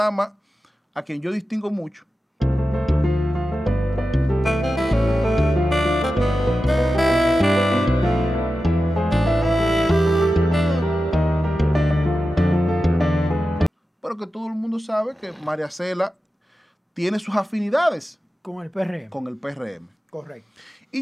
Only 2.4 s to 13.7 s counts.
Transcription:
Already playing: grand piano A3 A4 C5
2.41 fretless electric bass C2
2.57 grand piano A3 A4 C5
2.73 grand piano A3 A4 C5
2.88 fretless electric bass D2
3.04 grand piano F3 F4 F5
3.35 grand piano F3 F4 F5
3.51 grand piano A3 A4 C5
3.66 fretless electric bass G1, grand piano B3 B4 D5
3.98 grand piano B3 B4 D5
4.13 fretless electric bass C2
4.29 grand piano G3 G4 A4
4.45 grand piano E3 E4 E5, tenor saxophone A3
4.63 tenor saxophone C4
4.77 grand piano G3 G4 A4, tenor saxophone E4
4.91 fretless electric bass A1, tenor saxophone C#4
5.07 grand piano G3 G4 A4
5.23 grand piano G3 G4 A4, tenor saxophone A3
5.38 fretless electric bass D2
5.56 grand piano F3 F4 F5
5.71 tenor saxophone D4
5.85 grand piano F3 F4 F5
6.01 grand piano A3 A4 C5, tenor saxophone C4
6.16 fretless electric bass G1, grand piano B3 B4 D#5
6.20 tenor saxophone B3
6.47 fretless electric bass A#1, grand piano B3 B4 D#5
6.64 fretless electric bass C2, tenor saxophone D#4
6.78 grand piano B3 B4 C5
6.94 grand piano G3 G4 G5, tenor saxophone E4
7.09 grand piano B2 B4 C5
7.40 fretless electric bass G2, grand piano G3 G4 G5, tenor saxophone D4
7.56 grand piano B3 B4 C5
7.72 grand piano B2 B4 C5
7.87 fretless electric bass B1
8.02 grand piano F3 F4 F5, tenor saxophone A3
8.33 grand piano A3 A4 B4
8.65 fretless electric bass E2, grand piano E3 E4 E5
8.96 grand piano G#3 G#4 C5
9.11 fretless electric bass A1, tenor saxophone D4
9.26 grand piano E3 E4 E5
9.42 grand piano E3 E4 E5, tenor saxophone E4
9.58 grand piano G3 G4 A4
9.89 fretless electric bass E2, grand piano E3 E4 E5, tenor saxophone G4
10.05 grand piano G3 G4 A4
10.21 grand piano G3 G4 A4
10.36 fretless electric bass E2
10.51 grand piano E3 E4 E5, tenor saxophone D4
10.82 grand piano G3 G4 A#4
11.12 fretless electric bass D#2, grand piano D#3 D#4 D#5
11.44 grand piano G3 G4 A#4
11.59 fretless electric bass D2
11.75 grand piano D3 D4 D5
11.90 grand piano D3 D4 D5
12.06 grand piano F3 F4 A4
12.37 fretless electric bass F2, grand piano D3 D4 D5
12.52 grand piano F3 F4 A4
12.67 grand piano F3 F4 A4
12.84 fretless electric bass E2
13.00 grand piano D3 D4 D5
13.30 grand piano G#3 G#4 B4
13.60 fretless electric bass E2, grand piano D3 D4 D5

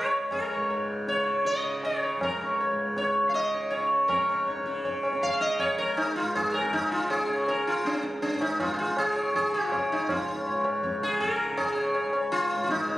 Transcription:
Already playing: tanpura G#2 C#3, sitar C#5
0.03 tanpura C#2
0.31 sitar A#4, tabla na, tabla ge
0.51 sitar C#5
0.56 tanpura G#2
0.70 sitar C#5
1.07 tanpura C#3, sitar C#5, tabla te
1.45 sitar D#5, tabla te
1.64 tanpura C#3
1.83 sitar C#5, tabla na
2.03 sitar C#5
2.17 tanpura C#2
2.21 sitar A#4, tabla na, tabla ge
2.41 sitar C#5
2.61 sitar C#5
2.71 tanpura G#2
2.97 sitar C#5, tabla te
3.24 tanpura C#3
3.29 sitar F5
3.34 sitar D#5, tabla te
3.54 sitar C#5
3.70 sitar C#5, tabla na
3.78 tanpura C#3
4.08 tanpura G#2, sitar A#4 C#5, tabla na, tabla ge
4.29 sitar C#5
4.47 sitar C#5, tabla te
4.57 tabla te
4.63 tanpura C#3, sitar C#5, tabla ke
4.75 tabla te
4.85 sitar C#5, tabla tin, tabla ge
5.03 sitar C#5, tabla na
5.13 tanpura C#3, tabla ke
5.22 sitar F5, tabla na, tabla ge
5.41 sitar D#5, tabla te
5.59 sitar C#5, tabla na, tabla ge
5.69 tanpura C#2
5.78 sitar A#4, tabla ge
5.97 sitar D#4, tabla na
6.16 sitar F4
6.22 tanpura G#2
6.35 sitar G#4, tabla tin, tabla ge
6.54 sitar A#4, tabla na
6.64 tabla ke
6.73 tanpura C#3, sitar D#4, tabla na, tabla ge
6.92 sitar F4
7.10 sitar G#4, tabla na
7.28 tanpura C#3, sitar C#5
7.48 sitar A#4, tabla tin
7.67 sitar F4
7.82 tanpura C#2, sitar C#4, tabla te
7.95 tabla te
8.04 tabla ke
8.13 tabla te
8.22 sitar C#4, tabla tin
8.35 tanpura G#2
8.41 sitar D#4, tabla na
8.60 sitar F4, tabla na, tabla ge
8.74 sitar G#4
8.79 sitar F4
8.89 tanpura C#3
8.97 sitar G#4, tabla na
9.16 sitar C#5
9.34 sitar G#4, tabla na, tabla ge
9.41 tanpura C#3
9.53 sitar F4, tabla te
9.72 sitar C#5, tabla na, tabla ge
9.92 tanpura C#2, sitar D#4
10.09 sitar F4, tabla na, tabla ge
10.28 sitar C#5
10.46 tanpura G#2, sitar C#5, tabla na
10.64 sitar C#5, tabla na
10.83 sitar C#5, tabla tin, tabla ge
10.99 tanpura C#3, sitar G#4
11.20 sitar A#4, tabla na, tabla ge
11.52 tanpura C#3
11.57 sitar G#4, tabla na, tabla ge
11.75 sitar C#5
11.94 sitar C#5, tabla na
12.04 tanpura C#2
12.13 sitar C#5, tabla na
12.32 sitar F4, tabla te
12.50 sitar C#5
12.56 tanpura G#2
12.63 sitar F4
12.69 sitar D#4, tabla ke
12.88 sitar C#5

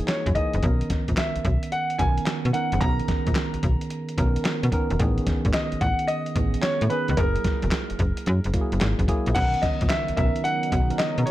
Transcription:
Already playing: tine electric piano E3 A#3 D#4 G#4
0.08 grand piano C#5, snare, clap, closed hi-hat
0.26 fm bass F#2, kick, closed hi-hat
0.35 tine electric piano E3 A#3 D#4 G#4, grand piano D#5, kick, closed hi-hat
0.53 fm bass F#1, closed hi-hat
0.63 fm bass B1, tine electric piano D#3 B3 C#4 A#4, kick, closed hi-hat
0.81 closed hi-hat
0.90 kick, snare, closed hi-hat
1.08 fm bass A#1, kick, closed hi-hat
1.17 grand piano E5, snare, clap, closed hi-hat
1.36 fm bass B1, closed hi-hat
1.45 fm bass B1, kick, closed hi-hat
1.63 closed hi-hat
1.72 grand piano F#5, closed hi-hat
1.90 closed hi-hat
1.98 fm bass B1, tine electric piano D#3 B3 C#4 A#4, grand piano G#5, kick, closed hi-hat
2.18 closed hi-hat
2.26 snare, clap, closed hi-hat
2.45 fm bass B2, closed hi-hat
2.53 tine electric piano D#3 B3 C#4 A#4, grand piano F#5, closed hi-hat
2.72 fm bass F#1, closed hi-hat
2.81 fm bass B1, tine electric piano D#3 B3 C#4 G#4, grand piano A#5, kick, closed hi-hat
2.89 tine electric piano A#4
2.99 closed hi-hat
3.08 kick, snare, closed hi-hat
3.27 fm bass A#1, kick, closed hi-hat
3.35 snare, clap, closed hi-hat
3.54 fm bass B1, closed hi-hat
3.63 fm bass B1, kick, closed hi-hat
3.81 closed hi-hat
3.90 closed hi-hat
4.09 closed hi-hat
4.18 fm bass B1, tine electric piano D#3 B3 C#4 A#4, kick, closed hi-hat
4.36 closed hi-hat
4.45 snare, clap, closed hi-hat
4.63 fm bass B2, closed hi-hat
4.72 tine electric piano D#3 B3 C#4 A#4, kick, closed hi-hat
4.90 fm bass E1, closed hi-hat
4.99 fm bass A1, tine electric piano D#3 B3 C#4 G#4, kick, closed hi-hat
5.18 closed hi-hat
5.27 kick, snare, closed hi-hat
5.45 fm bass G#1, kick, closed hi-hat
5.53 grand piano D#5, snare, clap, closed hi-hat
5.72 fm bass A1, closed hi-hat
5.81 fm bass A1, grand piano F#5, kick, closed hi-hat
5.99 closed hi-hat
6.08 grand piano D#5, closed hi-hat
6.26 closed hi-hat
6.36 fm bass A1, tine electric piano D#3 B3 C#4 G#4, kick, closed hi-hat
6.54 closed hi-hat
6.62 grand piano C#5, snare, clap, closed hi-hat
6.81 fm bass A2, closed hi-hat
6.90 tine electric piano D#3 B3 C#4 G#4, grand piano B4, closed hi-hat
7.08 fm bass C#2, closed hi-hat
7.17 fm bass F#1, tine electric piano F#3 A#3 E4 G#4, grand piano A#4, kick, closed hi-hat
7.36 closed hi-hat
7.44 kick, snare, closed hi-hat
7.62 fm bass E1, kick, closed hi-hat
7.71 snare, clap, closed hi-hat
7.90 fm bass F#1, closed hi-hat
7.99 fm bass F#1, kick, closed hi-hat
8.17 closed hi-hat
8.26 fm bass F#2, closed hi-hat
8.44 fm bass F#1, closed hi-hat
8.53 tine electric piano F#3 A#3 E4 F#4, kick, closed hi-hat
8.61 tine electric piano G#4
8.72 fm bass F#1, closed hi-hat
8.81 fm bass G#1, snare, clap, closed hi-hat
8.99 fm bass F#1, kick, closed hi-hat
9.08 tine electric piano F#3 A#3 E4 G#4, kick, closed hi-hat
9.26 fm bass A#1, closed hi-hat
9.35 fm bass B1, analog synth pad C#3 F#3 B3 D#4 A#4, tine electric piano D#3 B3 C#4 A#4, grand piano F#5, kick, closed hi-hat, crash
9.54 closed hi-hat
9.62 grand piano D#5, kick, snare, closed hi-hat
9.81 fm bass A#1, kick, closed hi-hat
9.89 grand piano E5, snare, clap, closed hi-hat
10.08 fm bass B1, closed hi-hat
10.17 fm bass B1, tine electric piano D#3 B3 C#4 A#4, grand piano E5, kick, closed hi-hat
10.36 closed hi-hat
10.44 grand piano F#5, closed hi-hat
10.63 closed hi-hat
10.72 fm bass B1, kick, closed hi-hat
10.90 tine electric piano D#3 B3 C#4 A#4, closed hi-hat
10.98 grand piano D#5, snare, clap, closed hi-hat
11.18 fm bass B2, closed hi-hat
11.26 grand piano C#5, closed hi-hat

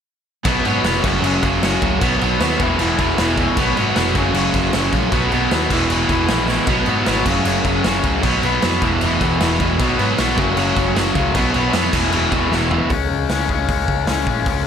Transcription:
0.45 picked electric bass B1, overdriven electric guitar B2 F#3 B3, kick, crash
0.64 picked electric bass G#2, overdriven electric guitar B2 F#3 B3, crash
0.84 picked electric bass F1, overdriven electric guitar B2 F#3 B3, snare, crash
1.04 picked electric bass F#1, overdriven electric guitar F#2 C#3 F#3, kick, crash
1.22 picked electric bass F#1, overdriven electric guitar F#2 C#3 F#3, crash
1.43 picked electric bass F#1, overdriven electric guitar F#2 C#3 F#3, kick, crash
1.62 picked electric bass F#1, overdriven electric guitar F#2 C#3 F#3, snare, crash
1.82 picked electric bass C#2, overdriven electric guitar F#2 C#3 F#3, kick, crash
2.01 picked electric bass B1, overdriven electric guitar B2 F#3 B3, kick, crash
2.21 picked electric bass B1, overdriven electric guitar B2 F#3 B3, crash
2.40 picked electric bass D#2, overdriven electric guitar B2 F#3 B3, snare, crash
2.60 picked electric bass E1, overdriven electric guitar E2 B2 E3, kick, crash
2.79 picked electric bass E1, overdriven electric guitar E2 B2 E3, crash
2.98 picked electric bass E1, overdriven electric guitar E2 B2 E3, kick, crash
3.18 picked electric bass E1, overdriven electric guitar E2 B2 E3, snare, crash
3.37 overdriven electric guitar E2 B2 E3, kick, crash
3.57 picked electric bass B1, overdriven electric guitar B2 F#3 B3, kick, crash
3.77 picked electric bass G#2, overdriven electric guitar B2 F#3 B3, crash
3.96 picked electric bass F1, overdriven electric guitar B2 F#3 B3, snare, crash
4.15 picked electric bass F#1, overdriven electric guitar F#2 C#3 F#3, kick, crash
4.34 picked electric bass F#1, overdriven electric guitar F#2 C#3 F#3, crash
4.54 picked electric bass F#1, overdriven electric guitar F#2 C#3 F#3, kick, crash
4.73 picked electric bass F#1, overdriven electric guitar F#2 C#3 F#3, snare, crash
4.93 picked electric bass A#1, overdriven electric guitar F#2 C#3 F#3, kick, crash
5.12 picked electric bass B1, overdriven electric guitar B2 F#3 B3, kick, crash
5.31 picked electric bass B1, overdriven electric guitar B2 F#3 B3, crash
5.51 picked electric bass D#2, overdriven electric guitar B2 F#3 B3, snare, crash
5.70 picked electric bass E1, overdriven electric guitar E2 B2 E3, kick, crash
5.90 picked electric bass E1, overdriven electric guitar E2 B2 E3, crash
6.09 picked electric bass E1, overdriven electric guitar E2 B2 E3, kick, crash
6.28 picked electric bass A#1, overdriven electric guitar E2 B2 E3, snare, crash
6.48 overdriven electric guitar E2 B2 E3, snare
6.67 picked electric bass B1, overdriven electric guitar B2 F#3 B3, kick, crash
6.86 picked electric bass G#2, overdriven electric guitar B2 F#3 B3, crash
7.06 picked electric bass G#1, overdriven electric guitar B2 F#3 B3, snare, crash
7.26 picked electric bass F#1, overdriven electric guitar F#2 C#3 F#3, kick, crash
7.45 picked electric bass F#1, overdriven electric guitar F#2 C#3 F#3, crash
7.64 picked electric bass F#1, overdriven electric guitar F#2 C#3 F#3, kick, crash
7.84 picked electric bass F#1, overdriven electric guitar F#2 C#3 F#3, snare, crash
8.03 picked electric bass C#2, overdriven electric guitar F#2 C#3 F#3, kick, crash
8.23 picked electric bass B1, overdriven electric guitar B2 F#3 B3, kick, crash
8.42 picked electric bass B1, overdriven electric guitar B2 F#3 B3, crash
8.62 picked electric bass F2, overdriven electric guitar B2 F#3 B3, snare, crash
8.81 picked electric bass E1, overdriven electric guitar E2 B2 E3, kick, crash
9.01 picked electric bass E1, overdriven electric guitar E2 B2 E3, crash
9.20 picked electric bass E1, overdriven electric guitar E2 B2 E3, kick, crash
9.39 picked electric bass E1, overdriven electric guitar E2 B2 E3, snare, crash
9.59 overdriven electric guitar E2 B2 E3, kick, crash
9.78 picked electric bass B1, overdriven electric guitar B2 F#3 B3, kick, crash
9.99 picked electric bass G#2, overdriven electric guitar B2 F#3 B3, crash
10.18 picked electric bass B1, overdriven electric guitar B2 F#3 B3, snare, crash
10.37 picked electric bass F#1, overdriven electric guitar F#2 C#3 F#3, kick, crash
10.56 picked electric bass F#1, overdriven electric guitar F#2 C#3 F#3, crash
10.76 picked electric bass F#1, overdriven electric guitar F#2 C#3 F#3, kick, crash
10.96 picked electric bass F#1, overdriven electric guitar F#2 C#3 F#3, snare, crash
11.15 picked electric bass C#2, overdriven electric guitar F#2 C#3 F#3, kick, crash
11.35 picked electric bass B1, overdriven electric guitar B2 F#3 B3, kick, crash
11.54 picked electric bass B1, overdriven electric guitar B2 F#3 B3, crash
11.73 picked electric bass F2, overdriven electric guitar B2 F#3 B3, snare, crash
11.93 picked electric bass E1, overdriven electric guitar E2 B2 E3, kick, crash
12.12 picked electric bass E1, overdriven electric guitar E2 B2 E3, crash
12.32 picked electric bass E1, overdriven electric guitar E2 B2 E3, kick, crash
12.52 picked electric bass E1, overdriven electric guitar E2 B2 E3, snare
12.71 overdriven electric guitar E2 B2 E3, floor tom
12.90 picked electric bass C#2, overdriven electric guitar C#3 G#3 C#4, kick, open hi-hat
13.10 picked electric bass C#2
13.29 picked electric bass C#2, overdriven electric guitar C#3 G#3 C#4, snare, open hi-hat
13.49 picked electric bass C#2, overdriven electric guitar C#3 G#3 C#4, kick
13.68 picked electric bass C#2, overdriven electric guitar C#3 G#3 C#4, kick, open hi-hat
13.88 picked electric bass C#2, kick
14.07 picked electric bass C#2, overdriven electric guitar C#3 G#3 C#4, snare, open hi-hat
14.27 picked electric bass A#1, overdriven electric guitar C#3 G#3 C#4, kick
14.46 picked electric bass C#2, overdriven electric guitar C#3 G#3 C#4, kick, open hi-hat

